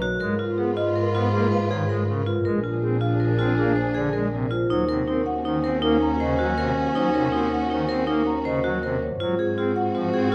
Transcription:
0.02 F#4 C#5
0.20 G#2 G#3 F4 A#4 B4
0.39 F4
0.57 B3 G#4
0.77 F4 D#5
0.96 A#4
1.14 B3 F4
1.32 A#3 G#4
1.51 B4 F5
1.70 D#3 G#4 C#5
1.89 G#3 A#4
2.08 C#3 A#4
2.26 F4 B4
2.45 A#1 G#3 D4 G#4 A#4
2.64 F4
2.82 C4 G#4
3.01 F4 F5
3.20 A#4
3.39 C4 F4
3.58 A#3 G#4
3.76 C5 G#5
3.94 D3 G#4 D5
4.13 G#3 A#4
4.33 C3 A#4
4.51 F4 C5
4.70 D#2 F#3 C#4 D#4 F#4 C5
4.88 C3 A#4
5.08 C4 D#4 A#4
5.26 F#5
5.45 D#3 D#4 C5
5.64 C4 A#4
5.82 A#3 D#4 A#4
6.02 A#5
6.20 C#3 C5 D#5
6.39 F#3 F#4
6.58 C3 A#4 C5
6.77 C#5
6.95 F#3 D#4 C5
7.14 C3 A#4
7.32 C4 D#4 A#4
7.52 F#5
7.70 D#3 D#4 C5
7.89 C4 A#4
8.07 A#3 D#4 A#4
8.27 A#5
8.45 C#3 C5 D#5
8.64 F#3 F#4
8.83 C3 A#4 C5
9.03 C#5
9.20 G#2 F#3 C4 F4 F#4 C5
9.39 G#4
9.58 C4 F4 G#4
9.76 F#5
9.95 F3 F4 C5
10.14 C4 G#4

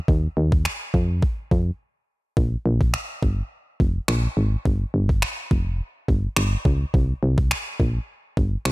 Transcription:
0.08 D#2, kick
0.37 D#2
0.52 kick
0.65 finger snap
0.94 F2, kick
1.23 kick
1.51 F2, kick
2.37 A#1, kick
2.66 A#1
2.81 kick
2.94 finger snap
3.23 G1, kick
3.80 F1, kick
4.08 A#1, finger snap
4.37 G#1
4.65 G1, kick
4.94 G1
5.09 kick
5.22 finger snap
5.51 F1, kick
6.08 G1, kick
6.36 G1, finger snap
6.65 C#2, kick
6.94 C2, kick
7.23 C2
7.38 kick
7.51 finger snap
7.80 A#1, kick
8.37 G1, kick
8.65 C2, finger snap

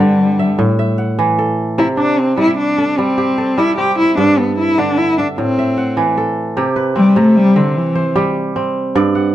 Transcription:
Already playing: G2 G3 C4 A4
0.00 D3
0.39 E5
0.59 A2
0.79 E5
0.98 F#5
1.19 E3
1.39 A4
1.78 C3 E4
1.97 D4
2.19 C4
2.37 G3 E4
2.58 D4
2.78 A4
2.98 G3 C4
3.18 G4
3.38 A4
3.58 G3 E4
3.78 C4 G4
3.99 E4
4.17 G2 D4
4.38 B3 A4
4.59 E4
4.78 D3 D4
4.97 E4
5.18 D4 E5
5.38 A2 C4
5.59 E5
5.77 F#5
5.97 E3
6.17 A4
6.57 C3 G4
6.76 B4
6.96 G3 C4
7.16 C3 A3
7.36 G3
7.56 D3 C4
7.76 E3
7.95 C5
8.16 G3 G4
8.56 C4
8.95 G2 D5
9.15 F#5

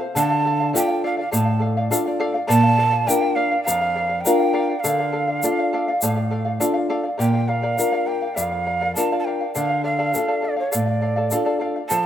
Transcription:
0.00 C5 F5
0.15 D3 A4 D5 F5 A5, shaker
0.30 D5 F5
0.45 A4 D5 F5
0.60 D5 F5
0.73 D4 F4 A4 D5 F5 G5, shaker
0.88 D5 F5
1.04 A4 D5 F5
1.17 D5 F5
1.31 A2 A4 D5 F5 A5, shaker
1.45 D5 F5
1.59 A4 D5 F5
1.77 D5 F5
1.90 D4 F4 A4 D5 F5, shaker
2.06 D5 F5
2.20 A4 D5 F5
2.34 D5 F5
2.47 A#2 A#4 D5 F5 A5, shaker
2.63 D5 F5
2.78 A#4 D5 F5
2.92 D5 F5
3.06 D4 F4 A#4 D5 F5 G5, shaker
3.21 D5 F5
3.35 A#4 D5 F5
3.51 D5 F5
3.63 A#4 F5
3.67 F2 D5, shaker
3.81 D5 F5
3.95 A#4 D5 F5
4.09 D5 F5
4.21 G5
4.25 D4 F4 A#4 D5 F5, shaker
4.39 D5 F5
4.53 A#4 D5 F5
4.70 D5 F5
4.80 A4 F5
4.84 D3 D5 F5, shaker
4.98 D5 F5
5.12 A4 D5 F5
5.28 D5 F5
5.43 D4 F4 A4 D5 F5, shaker
5.59 D5 F5
5.73 A4 D5 F5
5.88 D5 F5
6.02 A2 A4 D5 F5, shaker
6.16 D5 F5
6.31 A4 D5 F5
6.45 D5 F5
6.60 D4 F4 A4 D5 F5, shaker
6.74 D5 F5
6.89 A4 D5 F5
7.03 D5 F5
7.18 A#2 A#4 D5 F5 G5, shaker
7.34 D5 F5
7.48 A#4 D5 F5
7.62 A#4 D5 F5
7.78 D4 F4 A#4 D5 F5, shaker
7.92 A#4 D5 F5
8.07 A#4 D5 F5 G5
8.22 D5 F5
8.35 F2 A#4 D5 F5, shaker
8.51 D5 F5
8.66 A#4 D5 F5
8.81 A#4 D5 F5
8.95 D4 F4 A#4 D5 F5 A5, shaker
9.12 A#4 D5 F5
9.20 A5
9.25 A#4 D5 F5 G5
9.41 D5 F5
9.55 D3 A4 D5 F5, shaker
9.69 D5 F5
9.83 A4 D5 F5
9.99 A4 D5 F5
10.14 D4 F4 A4 D5 F5, shaker
10.28 A4 D5 F5
10.42 A4 D5 F5
10.56 C#5 D5 F5
10.72 A2 A4 D5 F5, shaker
10.86 D5 F5
11.01 A4 D5 F5
11.16 A4 D5 F5
11.31 D4 F4 A4 D5 F5, shaker
11.45 A4 D5 F5
11.60 A4 D5 F5
11.76 D5 F5
11.89 F3 A4 C5 F5 A5, shaker

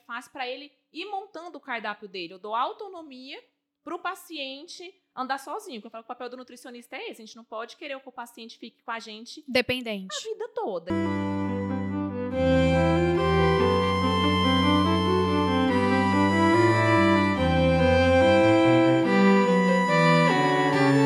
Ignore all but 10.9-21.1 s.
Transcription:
Already playing: G2 E4 B4 B5
11.05 D4
11.48 B3
11.69 C4
11.91 D4
12.12 B3
12.33 E2 C4 C5 G5
12.75 E4
12.96 F4
13.17 E2 G4 C5 C6
13.39 B4
13.60 F#2 B3 A4
13.81 G4
14.02 C4 A4
14.23 D4
14.43 C4 B4
14.64 D4
14.85 E4 A4
15.06 F#4
15.27 D4
15.49 C4
15.70 G2 B3 G4 B5
15.91 C4
16.12 D4 B4
16.32 E4
16.54 A2 F4 D5
16.74 E4
16.96 G2
17.16 D4
17.37 E2 C4 C5 G5
17.79 F2 B3
18.00 C4
18.21 G2 E4
18.42 A2
18.63 B2
18.84 C3
19.05 G3 B3 G4 B5
19.47 F#3 B4
19.68 C5
19.88 E3 B3 D5
20.30 D3 C#4 F#4
20.72 C#3 G4 A5
20.93 A4

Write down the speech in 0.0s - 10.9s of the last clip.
fácil para ele ir montando o cardápio dele. Eu dou autonomia para o paciente andar sozinho. Porque eu falo que o papel do nutricionista é esse. A gente não pode querer que o paciente fique com a gente Dependente. a vida toda.